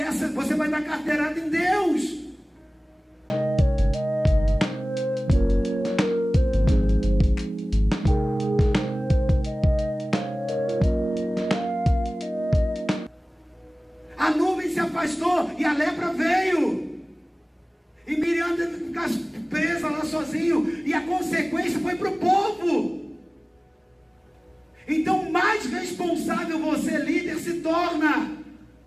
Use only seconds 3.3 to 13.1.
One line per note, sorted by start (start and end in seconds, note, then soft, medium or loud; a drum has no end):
3.30 5.25 C3 medium
3.30 5.24 G#3 medium
3.30 5.25 D#4 medium
3.30 5.27 A#4 medium
3.30 3.62 D#5 loud
3.30 5.26 G5 medium
3.58 3.96 C#5 loud
3.58 kick loud
3.58 closed hi-hat medium
3.78 3.90 G1 loud
3.78 closed hi-hat medium
3.93 4.66 D#5 loud
3.93 closed hi-hat medium
4.25 4.55 G1 loud
4.25 kick medium
4.25 closed hi-hat medium
4.48 closed hi-hat soft
4.61 5.31 C5 loud
4.61 finger snap medium
4.61 snare medium
4.61 closed hi-hat medium
4.97 closed hi-hat medium
5.17 closed hi-hat soft
5.28 5.59 F#1 loud
5.28 6.64 F#3 medium
5.28 6.65 A#3 medium
5.28 6.66 C#4 medium
5.28 kick loud
5.28 closed hi-hat medium
5.32 6.67 F4 medium
5.32 6.68 A#4 medium
5.32 6.03 C#5 loud
5.50 closed hi-hat soft
5.65 closed hi-hat medium
5.85 snare soft
5.85 closed hi-hat medium
5.99 6.38 A#4 loud
5.99 finger snap medium
5.99 snare loud
5.99 closed hi-hat medium
6.34 7.73 C5 loud
6.34 kick medium
6.34 closed hi-hat medium
6.53 6.66 G#1 medium
6.53 closed hi-hat soft
6.65 6.97 G#1 loud
6.65 8.01 F3 medium
6.65 8.01 G#3 medium
6.65 8.03 C4 medium
6.65 kick medium
6.65 snare soft
6.65 closed hi-hat medium
6.70 8.04 D#4 medium
6.70 8.05 G#4 medium
6.89 closed hi-hat soft
7.03 7.32 G1 medium
7.03 closed hi-hat medium
7.20 kick medium
7.20 closed hi-hat medium
7.37 finger snap medium
7.37 closed hi-hat medium
7.59 closed hi-hat soft
7.72 7.89 G#1 medium
7.72 closed hi-hat medium
7.92 snare medium
7.92 closed hi-hat soft
8.03 10.77 C3 medium
8.03 10.76 G#3 medium
8.03 10.78 D#4 medium
8.03 kick loud
8.07 8.72 G#4 medium
8.07 10.11 A#4 medium
8.07 10.10 G5 medium
8.07 closed hi-hat medium
8.40 closed hi-hat medium
8.59 kick medium
8.59 snare soft
8.59 closed hi-hat soft
8.75 9.40 C5 loud
8.75 finger snap medium
8.75 snare loud
8.75 closed hi-hat medium
9.10 kick medium
9.10 closed hi-hat medium
9.29 kick medium
9.29 closed hi-hat soft
9.44 10.10 D#5 loud
9.44 closed hi-hat medium
9.64 kick medium
9.79 closed hi-hat medium
10.00 closed hi-hat soft
10.13 10.46 C5 medium
10.13 10.84 C#5 loud
10.13 10.46 F5 medium
10.13 finger snap medium
10.13 snare medium
10.13 closed hi-hat medium
10.49 10.67 A#4 medium
10.49 10.67 D#5 medium
10.49 closed hi-hat medium
10.68 10.84 F4 soft
10.68 10.86 A#4 medium
10.68 closed hi-hat soft
10.80 13.07 F#3 medium
10.80 13.07 A#3 medium
10.80 13.07 C#4 medium
10.80 11.55 D#5 loud
10.80 kick loud
10.80 closed hi-hat medium
10.85 13.07 F4 medium
10.85 13.07 A#4 medium
11.17 closed hi-hat medium
11.37 snare soft
11.37 closed hi-hat soft
11.51 12.23 F5 loud
11.51 finger snap medium
11.51 snare loud
11.51 closed hi-hat medium
11.86 kick medium
11.86 closed hi-hat medium
12.06 closed hi-hat soft
12.21 13.07 D#5 loud
12.21 closed hi-hat medium
12.53 kick medium
12.53 closed hi-hat medium
12.76 closed hi-hat soft
12.89 finger snap medium
12.89 snare medium
12.89 closed hi-hat medium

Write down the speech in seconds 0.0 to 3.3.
essa, você vai dar carteirada em Deus.